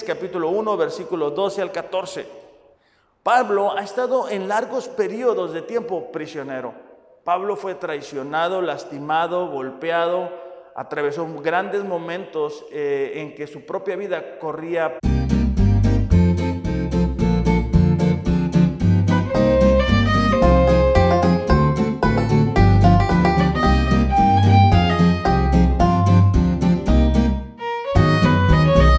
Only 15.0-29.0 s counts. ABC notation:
X:1
M:4/4
L:1/8
Q:"Swing" 1/4=223
K:Cm
V:1 name="Violin"
z8 | z8 | z8 | z6 =B c- |
c3 d2 e2 c- | c6- c z | z8 | z6 d e- |
e2 z g2 a g2 | f e3 z4 | z8 | z4 z B2 _d |
[K:G#m] d2 B2 d c d2 |]
V:2 name="Five-string banjo"
z8 | z8 | z8 | z8 |
E8 | F2 A2 G F A2 | c4 =B =A3 | G2 F G =B G2 z |
G8 | A4 G4 | F8 | E4 z4 |
[K:G#m] F8 |]
V:3 name="Steel-string acoustic guitar"
[C,G,B,EG] z [C,G,B,EG] z [C,G,B,EG] z [C,G,B,EG] z | [F,CE=A] z [F,CEA] z [F,CEA] z [F,CEA] z | [D,F,B,D=A] z [D,F,B,DA] z [D,F,B,DA] z [D,F,B,DA] z | [D,F,CDA] z [D,F,CDA] z [F,=B,^DG] z [F,B,DG] z |
[C,G,B,EG] z [C,G,B,EG] z [C,G,B,EG] z [C,G,B,EG] [B,EG] | [C,F,CEA] z [C,F,CEA] z [C,F,CEA] z [C,F,CEA] [CEA] | [D,=A,C^F=A] z [D,A,CFA] z [D,A,CFA] z [D,A,CFA] [CFA] | [D,F,=B,DG] z [D,F,B,DG] z [D,F,B,DG] z [D,F,B,DG] [B,DG] |
[C,G,B,EG] z [C,G,B,EG] z [C,G,B,EG] z [C,G,B,EG] [B,EG] | [F,CEA] z [F,CEA] z [F,CEA] z [F,CEA] [CEA] | [C,F,CDG] z [C,F,CDG] z [C,F,CDG] z [C,F,CDG] [CDG] | [C,G,B,EG] z [C,G,B,EG] z4 z |
[K:G#m] [D,F,B,DG] z [D,F,B,DG] z [D,F,B,DG] z [D,F,B,DG] z |]
V:4 name="Steel-string acoustic guitar"
[C,G,B,EG] z [C,G,B,EG] z [C,G,B,EG] z [C,G,B,EG] z | [F,CE=A] z [F,CEA] z [F,CEA] z [F,CEA] z | [D,F,B,D=A] z [D,F,B,DA] z [D,F,B,DA] z [D,F,B,DA] z | [D,F,CDA] z [D,F,CDA] z [F,=B,^DG] z [F,B,DG] z |
[C,G,B,EG] z [C,G,B,EG] z [C,G,B,EG] z [C,G,B,EG] z | [C,F,CEA] z [C,F,CEA] z [C,F,CEA] z [C,F,CEA] z | [D,=A,C^F=A] z [D,A,CFA] z [D,A,CFA] z [D,A,CFA] z | [D,F,=B,DG] z [D,F,B,DG] z [D,F,B,DG] z [D,F,B,DG] z |
[C,G,B,EG] z [C,G,B,EG] z [C,G,B,EG] z [C,G,B,EG] z | [F,CEA] z [F,CEA] z [F,CEA] z [F,CEA] z | [C,F,CDG] z [C,F,CDG] z [C,F,CDG] z [C,F,CDG] z | [C,G,B,EG] z [C,G,B,EG] z4 z |
[K:G#m] [D,F,B,DG] z [D,F,B,DG] z [D,F,B,DG] z [D,F,B,DG] z |]
V:5 name="Upright bass" clef=bass
C,,4 G,,,4 | F,,4 C,,4 | B,,,4 F,,4 | D,,4 G,,,4 |
C,,4 G,,,4 | C,,4 F,,4 | D,,4 =A,,,4 | G,,,4 D,,4 |
C,,4 G,,4 | F,,4 C,,4 | G,,4 D,,4 | C,,4 z4 |
[K:G#m] G,,2 F,,2 D,,2 B,,,2 |]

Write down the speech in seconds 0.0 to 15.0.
capítulo 1, versículos 12 al 14. Pablo ha estado en largos periodos de tiempo prisionero. Pablo fue traicionado, lastimado, golpeado, atravesó grandes momentos eh, en que su propia vida corría